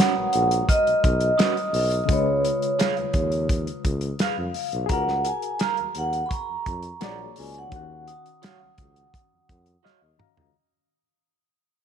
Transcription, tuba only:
0.17 0.23 A#1 soft
0.35 0.60 A#1 medium
0.87 0.93 B1 medium
1.04 1.30 B1 medium
1.73 2.00 B1 loud
2.09 2.49 C#2 loud
2.97 3.04 D#2 soft
3.14 3.67 D#2 medium
3.85 4.11 C#2 medium
4.20 4.27 F2 soft
4.37 4.50 F2 medium
4.73 4.86 B1 loud
4.90 5.30 C#2 loud
5.79 5.86 D#2 soft
5.96 6.22 D#2 medium
6.50 6.56 F2 medium
6.67 6.93 F2 loud
7.02 7.28 A#1 medium
7.38 7.64 C#2 medium
7.72 8.12 D#2 medium
8.62 8.69 C#2 soft
8.78 9.05 C#2 medium
9.33 9.39 F2 soft
9.49 9.76 F2 medium
9.85 9.92 D#2 soft
10.01 10.15 D#2 medium
10.38 10.51 C#2 medium

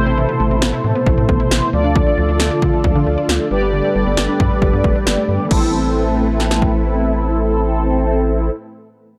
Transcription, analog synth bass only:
0.00 0.26 A1 loud
0.40 0.50 A1 loud
0.51 0.61 A1 loud
0.62 0.72 A1 loud
0.84 0.95 A2 medium
1.06 1.17 A1 loud
1.18 1.28 A2 medium
1.29 1.39 A1 medium
1.51 1.61 A1 medium
1.73 2.04 D2 loud
2.18 2.28 D2 loud
2.29 2.39 D2 loud
2.40 2.50 D2 loud
2.62 2.72 D3 medium
2.84 2.94 D2 loud
2.95 3.06 D3 medium
3.07 3.17 D2 medium
3.29 3.39 D2 loud
3.51 3.81 G1 loud
3.95 4.06 G1 loud
4.07 4.17 G1 loud
4.18 4.28 G1 loud
4.40 4.50 G2 medium
4.62 4.72 G1 loud
4.73 4.83 G2 medium
4.84 4.94 G1 medium
5.06 5.17 G1 loud
5.29 5.39 G2 medium
5.51 8.50 A1 loud

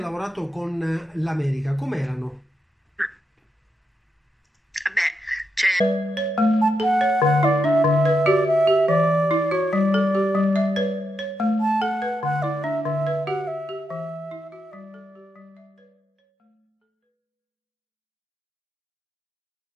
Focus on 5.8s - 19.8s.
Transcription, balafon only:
5.80 5.96 B4 medium
5.80 6.17 E5 medium
6.17 6.80 C#5 medium
6.38 6.80 A3 medium
6.80 7.22 A4 medium
7.01 7.43 C#5 medium
7.22 7.64 D3 medium
7.43 8.06 E4 medium
7.64 8.27 D4 medium
7.84 8.26 D3 medium
8.05 8.68 B4 medium
8.26 8.47 F#4 medium
8.26 8.66 G4 medium
8.67 9.30 G4 medium
8.88 9.30 E3 medium
9.31 9.73 E4 medium
9.51 9.93 F#4 medium
9.73 10.14 G3 medium
9.94 10.56 A4 medium
10.15 10.77 G4 medium
10.35 10.77 G3 medium
10.56 11.19 E5 medium
10.76 10.98 B4 medium
10.76 11.18 C#5 medium
11.19 11.81 C#5 medium
11.40 11.81 A3 medium
11.82 12.23 A4 medium
12.02 12.44 B4 medium
12.23 12.65 D3 medium
12.44 13.06 E4 medium
12.64 13.27 D4 medium
12.85 13.27 D3 medium
13.07 13.69 B4 medium
13.27 13.48 F#4 medium
13.27 13.68 G4 medium
13.69 14.31 G4 medium
13.90 14.32 E3 medium
14.31 14.73 E4 medium
14.52 14.94 F#4 medium
14.73 15.15 G3 medium
14.94 15.57 A4 medium
15.15 15.78 G4 medium
15.36 15.77 G3 medium
15.57 16.19 E5 medium
15.78 15.98 B4 medium
15.78 16.17 C#5 medium
16.19 16.81 C#5 medium
16.40 16.81 A3 medium
16.81 17.23 A4 medium
17.02 17.44 B4 medium

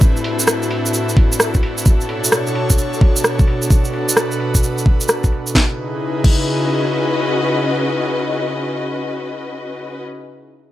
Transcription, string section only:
0.00 5.55 D4 medium
0.00 5.55 E4 medium
0.00 5.55 A4 medium
1.86 5.55 B3 medium
3.33 5.55 F#5 medium
5.55 10.00 C#4 medium
5.64 10.00 F#4 medium
5.72 10.00 B4 medium
5.77 10.01 D#5 medium

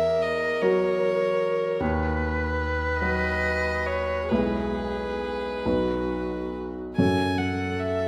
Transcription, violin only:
0.00 0.23 E5 medium
0.22 0.63 D#5 medium
0.61 1.80 C#5 medium
3.01 3.87 D#5 medium
3.85 4.30 C#5 medium
4.29 6.55 B4 soft
6.97 7.39 G#5 medium
7.38 7.81 F#5 soft
7.79 8.08 E5 soft

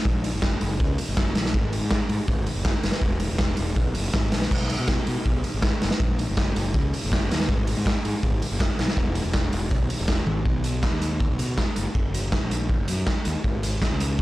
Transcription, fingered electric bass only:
0.05 0.30 A#1 loud
0.34 0.58 F#1 medium
0.61 0.78 F#1 medium
0.80 0.97 C#2 medium
1.09 1.33 F#1 medium
1.36 1.52 A#1 medium
1.54 1.79 G#1 loud
1.81 1.98 G#2 loud
2.09 2.18 G#2 medium
2.28 2.45 G#1 loud
2.56 2.73 F#1 medium
2.83 2.92 F#1 medium
3.02 3.27 E1 loud
3.31 3.56 E1 medium
3.59 3.75 E1 medium
3.77 3.93 B1 loud
3.96 4.13 F#1 medium
4.14 4.31 G#1 medium
4.34 4.50 A#1 medium
4.51 4.76 B1 loud
4.79 4.96 B2 medium
5.08 5.16 B2 medium
5.26 5.43 B1 loud
5.54 5.71 G#1 medium
5.83 5.91 F#1 medium
6.00 6.25 A#1 loud
6.29 6.54 F#1 medium
6.56 6.73 F#1 medium
6.75 6.91 C#2 loud
7.04 7.28 F#1 medium
7.31 7.48 D#2 medium
7.49 7.74 G#1 loud
7.77 7.94 G#2 loud
8.05 8.13 G#2 medium
8.24 8.40 G#1 medium
8.52 8.68 F#1 medium
8.79 8.88 B1 medium
8.97 9.22 E1 loud
9.26 9.50 E1 medium
9.53 9.70 E1 medium
9.72 9.89 B1 loud
9.99 10.24 E1 medium
10.26 10.44 G#1 medium
10.46 10.87 B1 medium
10.92 11.26 D#2 medium
11.31 11.39 B1 medium
11.39 11.56 B2 medium
11.78 11.86 F#1 loud
11.95 12.37 F#1 medium
12.42 12.75 A#1 medium
12.79 12.88 F#1 medium
12.89 13.06 F#2 medium
13.27 13.35 D#2 medium
13.44 13.86 G#1 medium
13.92 14.21 C#2 medium

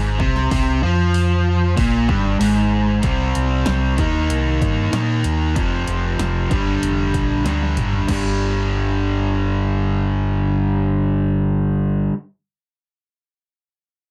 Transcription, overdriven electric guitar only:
0.00 0.18 G#2 loud
0.19 0.50 C3 loud
0.51 0.82 C3 loud
0.83 1.76 F3 loud
1.76 2.07 A#2 loud
2.09 2.39 G2 loud
2.40 3.02 G#2 loud
3.02 3.95 C3 medium
3.02 3.96 G3 medium
3.02 3.97 C4 medium
3.97 4.90 D#3 medium
3.97 4.91 A#3 loud
3.97 4.92 D#4 loud
4.91 5.53 D#3 medium
4.91 5.54 A#3 medium
4.91 5.55 D#4 medium
5.54 6.48 F2 medium
5.54 6.48 C3 medium
5.54 6.49 F3 medium
6.49 7.43 G2 medium
6.49 7.43 D3 medium
6.49 7.44 G3 loud
7.45 8.06 G2 medium
7.45 8.07 D3 medium
7.45 8.08 G3 medium
8.07 12.11 G2 medium
8.07 12.12 D3 medium
8.07 12.13 G3 medium

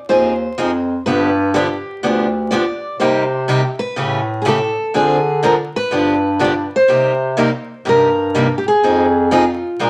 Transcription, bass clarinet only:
0.09 0.50 D#2 medium
0.57 0.98 F2 medium
1.05 1.83 G2 medium
2.02 2.64 D2 medium
2.99 3.77 C3 medium
3.97 4.75 A2 medium
4.94 5.72 D3 medium
5.90 6.68 G2 medium
6.88 7.49 C3 medium
7.86 8.63 G2 medium
8.82 9.60 F2 loud
9.79 9.89 A#2 medium

